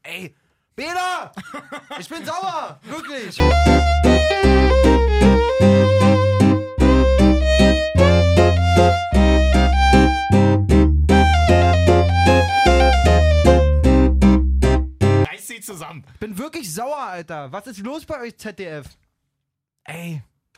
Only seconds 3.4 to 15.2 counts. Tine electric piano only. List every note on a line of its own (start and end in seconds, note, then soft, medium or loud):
3.40 4.20 D2 medium
4.43 5.37 C2 medium
5.60 6.54 G2 medium
6.77 7.72 C2 medium
7.95 8.90 F2 medium
9.13 10.07 C2 medium
10.30 10.62 G2 medium
10.69 11.03 D2 medium
11.09 11.43 D#2 medium
11.48 12.43 F2 medium
12.66 12.98 C2 medium
13.04 13.38 D#2 medium
13.44 13.78 D2 medium
13.84 14.78 C2 medium
15.01 15.25 G2 medium